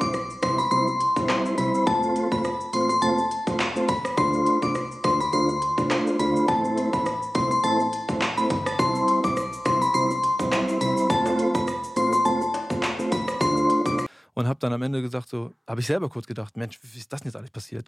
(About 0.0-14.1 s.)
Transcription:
0.00 B1 G3 C4 E4 C5 D6, kick, shaker
0.14 cross-stick, shaker
0.30 shaker
0.42 C2 G3 C4 E4 C5 C6, kick, cross-stick, closed hi-hat, shaker
0.58 B5, shaker
0.71 C2 G3 C4 E4 C5 C6, shaker
0.88 shaker
1.00 closed hi-hat, shaker
1.16 B1 G3 C4 E4 C5, kick, shaker
1.29 cross-stick, clap, shaker
1.46 shaker
1.58 C2 G3 C4 E4 C5 B5, closed hi-hat, shaker
1.75 shaker
1.86 F1 A3 C4 F4 C5 A5, kick, shaker
2.03 shaker
2.16 closed hi-hat, shaker
2.32 F1 A3 C4 F4 C5 B5, kick, shaker
2.44 cross-stick, shaker
2.61 shaker
2.73 A1 A3 C4 F4 C5 C6, closed hi-hat, shaker
2.89 C6, shaker
3.02 F1 A3 C4 F4 C5 A5, shaker
3.18 shaker
3.31 closed hi-hat, shaker
3.47 F1 A3 C4 F4 C5, kick, shaker
3.60 clap, shaker
3.76 A3 C4 F4 C5, shaker
3.89 E1 B5, kick, closed hi-hat, shaker
4.05 cross-stick, shaker
4.17 D2 A3 D4 F4 C5 C6, kick, shaker
4.33 shaker
4.46 closed hi-hat, shaker
4.62 C2 A3 D4 F4 C5 D6, kick, shaker
4.75 cross-stick, shaker
4.91 shaker
5.04 D2 A3 D4 F4 C5 C6, kick, cross-stick, closed hi-hat, shaker
5.20 B5, shaker
5.33 D2 A3 D4 F4 C5 C6, shaker
5.49 shaker
5.62 closed hi-hat, shaker
5.78 C2 A3 D4 F4 C5, kick, shaker
5.91 cross-stick, clap, shaker
6.07 shaker
6.19 D2 A3 D4 F4 C5 B5, closed hi-hat, shaker
6.36 shaker
6.48 A1 A3 C4 E4 C5 A5, kick, shaker
6.65 shaker
6.78 closed hi-hat, shaker
6.93 A1 A3 C4 E4 C5 B5, kick, shaker
7.06 cross-stick, shaker
7.22 shaker
7.35 C2 A3 C4 E4 C5 C6, kick, closed hi-hat, shaker
7.51 C6, shaker
7.64 A1 A3 C4 E4 C5 A5, shaker
7.80 shaker
7.93 closed hi-hat, shaker
8.09 A1 A3 C4 E4 C5, kick, shaker
8.21 clap, shaker
8.37 A3 C4 E4 C5 B5, shaker
8.50 G1, kick, closed hi-hat, shaker
8.66 A5, cross-stick, shaker
8.79 C2 G3 C4 E4 C5 C6, kick, shaker
8.95 shaker
9.08 closed hi-hat, shaker
9.24 B1 G3 C4 E4 C5 D6, kick, shaker
9.37 cross-stick, shaker
9.53 shaker
9.65 C2 G3 C4 E4 C5 C6, kick, cross-stick, closed hi-hat, shaker
9.82 B5, shaker
9.94 C2 G3 C4 E4 C5 C6, shaker
10.11 shaker
10.23 closed hi-hat, shaker
10.39 B1 G3 C4 E4 C5, kick, shaker
10.52 cross-stick, clap, shaker
10.68 shaker
10.81 C2 G3 C4 E4 C5 B5, closed hi-hat, shaker
10.97 shaker
11.10 F1 A3 C4 F4 C5 A5, kick, shaker
11.26 high timbale, shaker
11.39 closed hi-hat, shaker
11.55 F1 A3 C4 F4 C5 B5, kick, shaker
11.67 cross-stick, shaker
11.84 shaker
11.96 A1 A3 C4 F4 C5 C6, closed hi-hat, shaker
12.13 C6, shaker
12.25 F1 A3 C4 F4 C5 A5, shaker
12.41 shaker
12.54 closed hi-hat, high timbale, shaker
12.70 F1 A3 C4 F4 C5, kick, shaker
12.83 clap, shaker
12.99 A3 C4 F4 C5, shaker
13.12 E1 B5, kick, closed hi-hat, shaker
13.28 cross-stick, shaker
13.41 D2 A3 D4 F4 C5 C6, kick, shaker
13.57 shaker
13.70 closed hi-hat, shaker
13.86 C2 A3 D4 F4 C5 D6, kick, shaker
13.98 cross-stick, shaker

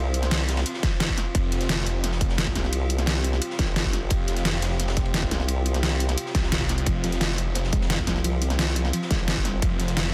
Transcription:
Already playing: C2 C4 F4 C5
0.14 closed hi-hat, ride
0.23 snare, closed hi-hat
0.31 snare, closed hi-hat, ride
0.49 snare, closed hi-hat, ride
0.57 snare, ride
0.66 closed hi-hat, ride
0.74 snare
0.83 kick, snare, closed hi-hat, ride
1.00 snare, closed hi-hat, ride
1.09 kick, snare
1.18 snare, closed hi-hat, ride
1.35 F1 G4, kick, closed hi-hat, ride
1.52 snare, closed hi-hat, ride
1.60 snare, closed hi-hat
1.69 snare, closed hi-hat, ride
1.86 F1, closed hi-hat, ride
2.04 snare, closed hi-hat, ride
2.12 snare
2.21 F1, kick, closed hi-hat, ride
2.29 snare
2.38 snare, closed hi-hat, ride
2.47 kick, snare
2.55 C2, snare, closed hi-hat, ride
2.64 snare
2.72 closed hi-hat, ride
2.90 closed hi-hat, ride
2.99 snare, closed hi-hat
3.06 snare, closed hi-hat, ride
3.24 closed hi-hat, ride
3.33 snare
3.41 closed hi-hat, ride
3.50 snare
3.59 G1, kick, snare, closed hi-hat, ride
3.76 snare, closed hi-hat, ride
3.85 kick, snare
3.93 snare, closed hi-hat, ride
4.10 F1, kick, closed hi-hat, ride
4.27 snare, closed hi-hat, ride
4.37 snare, closed hi-hat
4.45 snare, closed hi-hat, ride
4.62 F1, snare, closed hi-hat, ride
4.72 snare
4.79 snare, closed hi-hat, ride
4.88 snare, ride
4.97 F1, kick, snare, closed hi-hat
5.06 ride
5.14 snare, closed hi-hat, ride
5.23 kick, snare
5.31 C2, snare, closed hi-hat, ride
5.40 snare
5.48 closed hi-hat, ride
5.66 closed hi-hat, ride
5.74 snare, closed hi-hat
5.83 snare, closed hi-hat, ride
6.00 closed hi-hat, ride
6.09 snare, closed hi-hat
6.18 closed hi-hat, ride
6.26 snare
6.35 C2, kick, snare, closed hi-hat, ride
6.43 snare
6.52 snare, closed hi-hat, ride
6.61 kick, snare
6.69 snare, closed hi-hat, ride
6.78 closed hi-hat
6.86 F1 F3 C5, kick, closed hi-hat, ride
7.04 F3, snare, closed hi-hat, ride
7.12 snare, closed hi-hat
7.21 F4, snare, closed hi-hat, ride
7.38 F1 F3, closed hi-hat, ride
7.55 C4, snare, closed hi-hat, ride
7.64 snare
7.72 F1 G#3, kick, closed hi-hat, ride
7.81 snare
7.90 F4, snare, closed hi-hat, ride
7.98 kick, snare
8.07 C2 F3, snare, closed hi-hat, ride
8.16 snare
8.24 F3, closed hi-hat, ride
8.42 C4, closed hi-hat, ride
8.50 snare, closed hi-hat
8.59 F4, snare, closed hi-hat, ride
8.76 F3, closed hi-hat, ride
8.85 snare
8.93 F3, closed hi-hat, ride
9.02 snare
9.11 G1 G#3, kick, snare, closed hi-hat, ride
9.28 C4, snare, closed hi-hat, ride
9.36 kick, snare
9.45 G3, snare, closed hi-hat, ride
9.62 F1 F3, kick, closed hi-hat, ride
9.80 F3, snare, closed hi-hat, ride
9.88 snare, closed hi-hat
9.97 F4, snare, closed hi-hat, ride

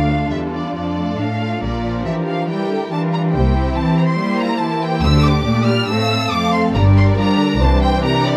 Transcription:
Already playing: D2 A3 D4 F4 D5 F5
0.10 A4
0.31 E2 G3 E5
0.54 D5
0.75 F2 F3 A4 D5
0.97 A3
1.18 A2 D4 F5
1.40 F4
1.62 A#1 A#2 G3 D4 A#4 D5
1.84 F3
2.05 E3 G4 E5
2.27 F5
2.48 E3 G3 E4 G4 A#4 G5
2.70 D3
2.91 E3 G3 D4 F4 A5
3.13 A#5
3.34 C2 C3 A#3 E4 G4 C5 G5
3.55 C4
3.76 E3 C4 A5
3.98 A#5
4.08 C6
4.18 G3 A#3 E4 G4
4.40 F4 A#5
4.61 E3 G4 A5
4.82 G5
5.03 D2 D3 A3 D4 E6
5.25 D6
5.46 A#2 A3 D5
5.67 G3 F6
5.88 A2 A3 C4 A4 F5 E6
6.11 C4
6.32 F2 A3 F5 D6
6.54 C6
6.74 G1 G2 G3 D4 A#4 D5 A#5
6.97 C6
7.17 F3 G3 D4 A#5
7.38 D3
7.59 C2 E3 C5 A5
7.82 G5
8.02 C3 G4 A#4 A#5
8.25 D5

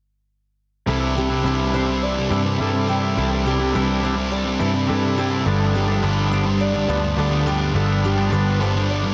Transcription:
0.86 C2 C3 E3 G3 C4 D4 E4 A4
1.00 G3 D4 E4
1.15 C3 G3 C4 G4
1.30 G3 C4 D4 E4
1.43 C2 C3 E3 G3 C4 D4 E4 B4
1.72 C3 E3 G3 D4 E4 C5
1.76 C4
1.86 G3 C4, muted clean electric guitar stroke
2.02 D5
2.15 G3 C4
2.29 G2 C3 E3 G3 C4 D4 E4 B4
2.44 G3 C4, muted clean electric guitar stroke
2.58 G2 C3 E3 G3 C4 D4 E4 A4
2.73 G3 C4
2.87 C3 E3 G3 C4 D4 E4 G4
3.01 G3 D4 E4
3.16 C2 C3 E3 G3 C4 D4 E4 A4
3.31 G3 D4 E4
3.45 C3 G3 C4 G4
3.59 G3 C4 D4 E4
3.73 C2 C3 E3 G3 C4 D4 E4 B4
4.01 C3 E3 G3 C4 D4 E4 C5
4.16 G3 C4, muted clean electric guitar stroke
4.31 D5
4.44 G3 C4
4.59 G2 C3 E3 G3 C4 D4 E4 B4
4.73 G3 C4, muted clean electric guitar stroke
4.87 G2 C3 E3 G3 C4 D4 E4 A4
5.02 G3 C4
5.16 C3 E3 G3 C4 D4 E4 G4
5.31 G3 D4 E4
5.44 G1 G2 D3 F3 G3 B3 D4 A4
5.59 F3 B3 D4
5.73 G2 D3 G3 G4
5.87 D3 F3 G3 B3 D4
6.01 G1 G2 D3 F3 G3 B3 D4 B4
6.30 G2 D3 F3 G3 B3 D4 C5
6.44 D3 G3, muted clean electric guitar stroke
6.60 D5
6.73 D3 G3
6.87 D2 G2 D3 F3 G3 B3 D4 B4
7.02 D3 G3, muted clean electric guitar stroke
7.16 D2 G2 D3 F3 G3 B3 D4 A4
7.31 D3 G3
7.45 G2 D3 F3 G3 B3 D4 G4
7.59 F3 B3 D4
7.73 G1 G2 D3 F3 G3 B3 D4 A4
7.87 F3 B3 D4
8.03 G2 D3 G3 G4
8.17 D3 F3 G3 B3 D4
8.30 G1 G2 D3 F3 G3 B3 D4 B4
8.59 G2 D3 F3 G3 B3 D4 C5
8.73 G3, muted clean electric guitar stroke
8.77 D3
8.90 D5
9.03 D3 G3

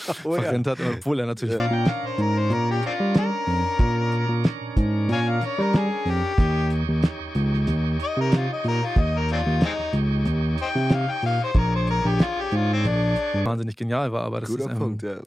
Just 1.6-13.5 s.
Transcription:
Already playing: C#4 D4 A#4 F5
1.71 A#2 G5
1.85 F5, snare, closed hi-hat
2.03 A#2 C5
2.18 G#2 A#4, closed hi-hat
2.38 C5
2.50 A#2 A#4, closed hi-hat
2.71 G4
2.83 C4 D4 F4, closed hi-hat
3.00 G3
3.14 snare, closed hi-hat
3.19 A#4
3.47 F2, open hi-hat
3.79 A#2, kick, closed hi-hat
4.12 closed hi-hat
4.29 A#2
4.44 snare, closed hi-hat
4.61 A#2
4.77 G#2, kick, closed hi-hat
5.09 A#2 C#5 F5 G#5, closed hi-hat
5.29 F5
5.41 C#5, snare, closed hi-hat
5.59 G3, snare
5.63 A#4
5.73 snare, closed hi-hat
5.77 G#4
6.05 F2, snare, open hi-hat
6.10 G4
6.37 D#2 D#4 G4 C#5, kick, closed hi-hat
6.70 closed hi-hat
6.88 D#2
7.03 snare, closed hi-hat
7.20 D#2
7.35 C#2, closed hi-hat
7.53 snare
7.67 D#2, closed hi-hat
8.00 D#5, closed hi-hat
8.17 C3 A#4
8.32 snare, closed hi-hat
8.36 F4
8.53 D#5
8.64 A#2, open hi-hat
8.68 A#4
8.85 F4
8.96 D#2, kick, closed hi-hat
9.00 D#5
9.18 A#4
9.29 C4 D4 F4, closed hi-hat
9.46 D#2
9.61 G#3 C4 D#4, snare, closed hi-hat
9.79 D#2, snare
9.93 C#2, closed hi-hat
10.25 D#2, closed hi-hat
10.58 closed hi-hat
10.62 C5 D#5 G5
10.75 C3, snare
10.90 snare, closed hi-hat
10.95 F5
11.11 G5
11.22 A#2 F5, open hi-hat
11.44 C5
11.54 A#1 D4 G#4 C#5, kick, closed hi-hat
11.59 A#4
11.75 C5
11.87 A#4, closed hi-hat
12.05 A#1 G4
12.19 snare, closed hi-hat
12.23 F4
12.37 A#1 G4
12.51 G#2 F4, closed hi-hat
12.73 C4
12.84 A#1 D4, closed hi-hat
13.16 closed hi-hat
13.34 G2

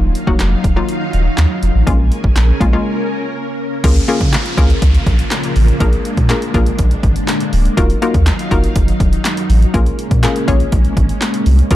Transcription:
Already playing: D#1 F#3 A#3 D#4 F4 F5
0.15 closed hi-hat
0.27 D#1 F#3 A#3 D#4 F#4, kick
0.39 F1, snare, clap, closed hi-hat
0.64 D#1, kick, closed hi-hat
0.76 F#3 A#3 D#4 F4
0.89 closed hi-hat
1.13 D#1, closed hi-hat
1.37 D#2, snare, clap, closed hi-hat
1.63 F1, closed hi-hat
1.75 A1
1.87 A#1 G#3 A#3 C#4 F4 A#4 G#5, kick, closed hi-hat
2.12 closed hi-hat
2.24 G#1, kick
2.36 A#1, snare, clap, closed hi-hat
2.60 A#1 G#3 A#3 C#4 F4, kick, closed hi-hat
2.73 G#3 A#3 C#4 F4
3.84 C#2 C#3 A#3 C#4 F4 G#4 A#4, kick, closed hi-hat, crash, downlifter
3.96 closed hi-hat
4.08 A#3 C#4 F4 G#4 A#4, closed hi-hat
4.21 C#3, kick, closed hi-hat
4.33 snare, clap, closed hi-hat
4.46 closed hi-hat
4.57 C#2 A#3 C#4 F4 G#4 A#4, kick, closed hi-hat
4.70 closed hi-hat
4.82 C#2, kick, closed hi-hat
4.95 closed hi-hat
5.06 A#1, kick, closed hi-hat
5.19 closed hi-hat
5.31 snare, clap, closed hi-hat
5.44 closed hi-hat
5.56 A1, open hi-hat
5.68 closed hi-hat
5.80 A#1 G#3 A#3 D4 F4 G#4 A#4, kick, closed hi-hat
5.93 closed hi-hat
6.05 closed hi-hat
6.17 A#2, kick, closed hi-hat
6.29 A#3 D4 F4 G#4 A#4, snare, clap, closed hi-hat
6.42 closed hi-hat
6.54 A#1 A#3 D4 F4 G#4 A#4, kick, closed hi-hat
6.66 closed hi-hat
6.79 A#1, kick, closed hi-hat
6.91 closed hi-hat
7.03 G#1, kick, closed hi-hat
7.16 closed hi-hat
7.28 snare, clap, closed hi-hat
7.40 closed hi-hat
7.53 D1, open hi-hat
7.65 closed hi-hat
7.77 D#1 F#3 A#3 D#4 F4 F#4 A#4 F5, kick, closed hi-hat
7.90 closed hi-hat
8.02 A#3 D#4 F4 F#4 A#4, closed hi-hat
8.14 D#2, kick, closed hi-hat
8.26 snare, clap, closed hi-hat
8.39 closed hi-hat
8.51 F1 A#3 D#4 F4 F#4 A#4, kick, closed hi-hat
8.64 closed hi-hat
8.76 F1, kick, closed hi-hat
8.88 closed hi-hat
9.00 D#1, kick, closed hi-hat
9.13 closed hi-hat
9.24 snare, clap, closed hi-hat
9.37 closed hi-hat
9.49 A1, open hi-hat
9.62 closed hi-hat
9.74 A#1 G#3 A#3 C#4 F4 G#4 A#4, kick, closed hi-hat
9.86 closed hi-hat
9.99 closed hi-hat
10.11 A#2, kick, closed hi-hat
10.23 A#3 C#4 F4 G#4 A#4, snare, clap, closed hi-hat
10.36 closed hi-hat
10.48 A#1 A#3 C#4 F4 G#4 C#5, kick, closed hi-hat
10.60 closed hi-hat
10.72 A#1, kick, closed hi-hat
10.85 closed hi-hat
10.97 G#1, kick, closed hi-hat
11.09 closed hi-hat
11.21 snare, clap, closed hi-hat
11.34 closed hi-hat
11.46 C2, open hi-hat
11.59 closed hi-hat
11.71 C#2 C#3 A#3 C#4 F4 G#4 A#4, kick, closed hi-hat

